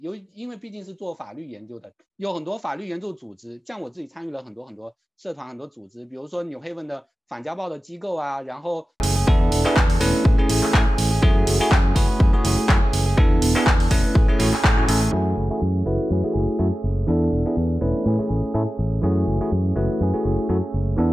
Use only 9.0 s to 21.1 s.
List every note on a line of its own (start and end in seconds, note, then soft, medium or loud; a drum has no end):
9.00 9.23 F#1 medium
9.00 9.16 E3 medium
9.00 9.17 A3 loud
9.00 9.16 C#4 medium
9.00 9.15 G#4 loud
9.00 open hi-hat loud
9.16 9.27 A3 soft
9.16 9.28 C#4 medium
9.16 9.27 G#4 medium
9.27 9.47 E2 loud
9.27 9.65 E3 medium
9.27 9.62 B3 loud
9.27 9.65 B3 medium
9.27 9.62 D4 medium
9.27 9.65 D4 loud
9.27 9.62 E4 medium
9.27 9.62 A4 loud
9.27 9.63 A4 loud
9.27 kick loud
9.52 9.62 E1 medium
9.52 open hi-hat loud
9.64 9.75 B3 medium
9.64 9.75 B3 soft
9.64 9.75 D4 medium
9.64 9.76 D4 medium
9.64 9.75 E4 medium
9.64 9.75 G#4 loud
9.64 9.76 A4 medium
9.64 clap soft
9.76 9.96 E2 loud
9.76 9.98 E3 medium
9.76 10.00 B3 medium
9.76 10.01 D4 medium
9.76 10.01 A4 loud
9.76 kick loud
9.76 clap loud
9.90 open hi-hat medium
10.00 10.11 E1 medium
10.00 10.23 E3 medium
10.00 10.35 A3 medium
10.00 10.25 B3 medium
10.00 10.35 C#4 medium
10.00 10.26 D4 medium
10.00 10.35 E4 medium
10.00 10.26 A4 medium
10.00 10.35 B4 loud
10.00 open hi-hat loud
10.24 10.36 A2 loud
10.24 10.38 E3 medium
10.24 10.39 A3 medium
10.24 10.38 C#4 medium
10.24 10.36 G#4 medium
10.24 kick loud
10.38 10.71 A3 medium
10.38 10.48 A3 medium
10.38 10.71 C#4 medium
10.38 10.50 C#4 medium
10.38 10.71 E4 medium
10.38 10.49 G#4 medium
10.38 10.72 G#4 medium
10.48 10.60 A1 medium
10.48 10.72 E3 medium
10.48 10.73 A3 medium
10.48 10.74 C#4 medium
10.48 10.74 G#4 medium
10.48 open hi-hat loud
10.63 clap soft
10.73 10.84 A2 medium
10.73 11.11 E3 medium
10.73 10.81 A3 loud
10.73 11.12 A3 medium
10.73 10.81 C#4 medium
10.73 10.81 E4 medium
10.73 11.10 G#4 loud
10.73 10.81 A4 loud
10.73 kick loud
10.73 clap loud
10.98 11.18 A1 loud
10.98 open hi-hat loud
11.11 11.22 A3 medium
11.11 11.22 C#4 medium
11.11 11.22 G#4 medium
11.22 11.42 F#2 loud
11.22 11.60 E3 medium
11.22 11.57 A3 loud
11.22 11.61 A3 medium
11.22 11.60 C#4 loud
11.22 11.57 E4 medium
11.22 11.57 F#4 medium
11.22 11.57 G#4 loud
11.22 11.58 G#4 loud
11.22 kick loud
11.47 11.58 F#1 medium
11.47 open hi-hat loud
11.60 11.70 A3 medium
11.60 11.71 C#4 medium
11.60 11.70 E4 medium
11.60 11.70 F#4 medium
11.60 11.71 G#4 medium
11.60 11.70 G#4 loud
11.60 muted fingered electric bass stroke soft
11.71 11.91 F#2 loud
11.71 11.94 E3 loud
11.71 11.95 A3 medium
11.71 11.96 C#4 loud
11.71 11.97 G#4 loud
11.71 kick loud
11.71 clap loud
11.95 12.06 F#1 medium
11.95 12.09 E3 medium
11.95 12.30 A3 medium
11.95 12.09 A3 medium
11.95 12.09 C#4 medium
11.95 12.30 E4 medium
11.95 12.30 F#4 medium
11.95 12.07 G#4 medium
11.95 12.31 B4 loud
11.95 kick medium
11.95 open hi-hat loud
12.08 12.19 A3 soft
12.08 12.20 C#4 medium
12.08 12.20 G#4 medium
12.19 12.31 F#2 loud
12.19 12.33 E3 medium
12.19 12.34 A3 medium
12.19 12.33 C#4 medium
12.19 12.32 G#4 medium
12.19 kick loud
12.33 12.66 A3 medium
12.33 12.44 A3 medium
12.33 12.45 C#4 medium
12.33 12.66 E4 medium
12.33 12.66 F#4 medium
12.33 12.44 G#4 medium
12.33 12.66 G#4 medium
12.33 muted fingered electric bass stroke soft
12.44 12.55 F#1 medium
12.44 12.58 E3 medium
12.44 12.58 A3 medium
12.44 12.58 C#4 medium
12.44 12.56 G#4 medium
12.44 open hi-hat loud
12.57 12.68 A3 soft
12.57 12.69 C#4 medium
12.57 12.69 G#4 medium
12.57 muted fingered electric bass stroke soft
12.68 12.80 F#2 medium
12.68 13.07 E3 medium
12.68 12.76 A3 medium
12.68 13.07 A3 loud
12.68 13.07 C#4 loud
12.68 12.76 E4 medium
12.68 12.76 F#4 medium
12.68 13.05 G#4 loud
12.68 12.76 A4 loud
12.68 kick loud
12.68 clap loud
12.93 13.13 F#1 loud
12.93 open hi-hat loud
13.06 13.18 A3 medium
13.06 13.18 C#4 medium
13.06 13.17 G#4 medium
13.17 13.37 E2 loud
13.17 13.55 E3 medium
13.17 13.52 B3 medium
13.17 13.56 B3 loud
13.17 13.52 D4 medium
13.17 13.55 D4 medium
13.17 13.52 E4 medium
13.17 13.53 A4 loud
13.17 13.54 A4 loud
13.17 kick loud
13.42 13.53 E1 medium
13.42 open hi-hat loud
13.55 13.65 B3 medium
13.55 13.66 B3 soft
13.55 13.65 D4 medium
13.55 13.66 D4 medium
13.55 13.65 E4 medium
13.55 13.65 G#4 loud
13.55 13.66 A4 medium
13.55 clap soft
13.66 13.86 E2 loud
13.66 13.89 E3 medium
13.66 13.90 B3 medium
13.66 13.92 A4 loud
13.66 kick loud
13.66 clap loud
13.80 open hi-hat medium
13.90 14.01 E1 medium
13.90 14.04 E3 medium
13.90 14.25 A3 medium
13.90 14.05 B3 medium
13.90 14.25 C#4 medium
13.90 14.04 D4 medium
13.90 14.26 E4 medium
13.90 14.02 A4 medium
13.90 14.26 B4 loud
13.90 kick medium
13.90 open hi-hat loud
14.04 14.15 B3 soft
14.04 14.16 D4 medium
14.04 14.15 A4 medium
14.14 14.26 A2 loud
14.14 14.28 E3 medium
14.14 14.29 A3 medium
14.14 14.29 C#4 medium
14.14 14.27 G#4 medium
14.14 kick loud
14.28 14.37 A3 medium
14.28 14.39 A3 soft
14.28 14.37 C#4 medium
14.28 14.40 C#4 medium
14.28 14.38 E4 medium
14.28 14.39 G#4 medium
14.28 14.38 G#4 medium
14.28 muted fingered electric bass stroke soft
14.39 14.50 A1 medium
14.39 14.53 E3 medium
14.39 14.51 A3 medium
14.39 14.53 A3 medium
14.39 14.51 C#4 medium
14.39 14.53 C#4 medium
14.39 14.51 E4 medium
14.39 14.52 F#4 medium
14.39 14.51 G#4 medium
14.39 open hi-hat loud
14.52 14.63 A3 soft
14.52 14.64 C#4 medium
14.52 14.64 G#4 medium
14.52 clap soft
14.63 14.84 A2 medium
14.63 15.02 E3 medium
14.63 15.02 A3 medium
14.63 15.00 G#4 loud
14.63 kick loud
14.63 clap loud
14.77 14.86 A3 medium
14.77 14.86 C#4 medium
14.77 14.86 E4 medium
14.77 14.86 F#4 medium
14.88 15.08 A1 loud
14.88 15.10 A3 medium
14.88 15.10 C#4 medium
14.88 15.10 E4 medium
14.88 15.10 A4 medium
14.88 open hi-hat loud
15.01 15.12 A3 medium
15.01 15.13 C#4 medium
15.01 15.12 G#4 medium
15.11 15.33 F#2 medium
15.11 16.09 E3 medium
15.11 15.47 A3 medium
15.11 16.10 A3 medium
15.11 16.11 C#4 medium
15.11 15.47 E4 medium
15.11 15.48 F#4 medium
15.11 15.48 G#4 loud
15.16 16.12 G#4 loud
15.37 15.48 F#1 medium
15.50 15.60 A3 medium
15.50 15.60 E4 medium
15.50 15.60 F#4 medium
15.50 15.61 G#4 medium
15.50 muted fingered electric bass stroke soft
15.62 15.81 F#2 medium
15.86 15.97 F#1 medium
15.86 16.20 A3 medium
15.86 16.21 E4 medium
15.86 16.21 F#4 medium
15.86 16.21 B4 medium
16.10 16.21 F#2 medium
16.10 16.34 E3 medium
16.10 16.35 A3 medium
16.10 16.35 C#4 medium
16.10 16.33 G#4 medium
16.24 16.56 A3 medium
16.24 16.57 E4 medium
16.24 16.57 F#4 medium
16.24 16.57 G#4 medium
16.24 muted fingered electric bass stroke soft
16.34 16.46 F#1 medium
16.34 17.08 A3 medium
16.34 17.09 C#4 medium
16.34 17.08 G#4 medium
16.59 16.70 F#2 medium
16.59 16.66 A3 medium
16.59 16.67 E4 medium
16.59 16.67 F#4 medium
16.59 16.67 A4 loud
16.84 17.03 F#1 medium
17.07 17.28 E2 medium
17.07 18.04 E3 medium
17.07 17.42 B3 medium
17.07 18.06 B3 medium
17.07 17.43 D4 medium
17.07 18.07 D4 loud
17.07 17.43 E4 medium
17.07 17.43 A4 loud
17.12 18.08 A4 medium
17.33 17.43 E1 medium
17.46 17.55 B3 medium
17.46 17.55 D4 medium
17.46 17.56 E4 medium
17.46 17.56 G#4 medium
17.57 17.77 E2 medium
17.81 17.92 E1 medium
17.81 18.16 A3 medium
17.81 18.16 C#4 medium
17.81 18.16 E4 medium
17.81 18.16 B4 loud
18.05 18.16 A2 medium
18.05 18.30 E3 medium
18.05 18.30 A3 medium
18.05 18.30 C#4 medium
18.05 18.28 G#4 medium
18.19 18.52 A3 medium
18.19 18.52 C#4 medium
18.19 18.52 E4 medium
18.19 18.52 G#4 medium
18.19 muted fingered electric bass stroke soft
18.29 18.41 A1 medium
18.29 19.03 A3 medium
18.29 19.04 C#4 medium
18.29 19.03 G#4 medium
18.44 muted fingered electric bass stroke soft
18.54 18.65 A2 medium
18.54 18.62 A3 medium
18.54 18.62 C#4 medium
18.54 18.62 E4 medium
18.54 18.62 A4 loud
18.79 18.99 A1 medium
19.02 19.23 F#2 medium
19.02 19.99 E3 medium
19.02 19.38 A3 medium
19.02 20.01 A3 medium
19.02 20.01 C#4 loud
19.02 19.38 E4 medium
19.02 19.38 F#4 medium
19.02 19.38 G#4 loud
19.07 20.02 G#4 medium
19.27 19.38 F#1 medium
19.41 19.50 A3 medium
19.41 19.51 E4 medium
19.41 19.51 F#4 medium
19.41 19.51 G#4 medium
19.41 muted fingered electric bass stroke soft
19.52 19.72 F#2 medium
19.76 19.87 F#1 medium
19.76 20.11 A3 medium
19.76 20.11 E4 medium
19.76 20.11 F#4 medium
19.76 20.11 B4 medium
20.00 20.11 F#2 medium
20.00 20.25 E3 medium
20.00 20.25 A3 medium
20.00 20.25 C#4 medium
20.00 20.23 G#4 medium
20.13 20.47 A3 medium
20.13 20.47 E4 medium
20.13 20.47 F#4 medium
20.13 20.47 G#4 medium
20.13 muted fingered electric bass stroke soft
20.24 20.36 F#1 medium
20.24 20.98 A3 soft
20.24 20.99 C#4 medium
20.24 20.98 G#4 medium
20.49 20.60 F#2 medium
20.49 20.57 A3 medium
20.49 20.57 E4 medium
20.49 20.57 F#4 medium
20.49 20.57 A4 loud
20.74 20.94 F#1 medium
20.97 21.12 E2 medium
20.97 21.12 E3 medium
20.97 21.12 B3 medium
20.97 21.12 D4 medium
20.97 21.12 E4 medium
20.97 21.12 A4 loud
21.02 21.12 A4 medium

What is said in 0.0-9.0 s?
有因为毕竟是做法律研究的，有很多法律研究组织，像我自己参与了很多很多社团很多组织，比如说纽黑文的反家暴的机构啊，然后。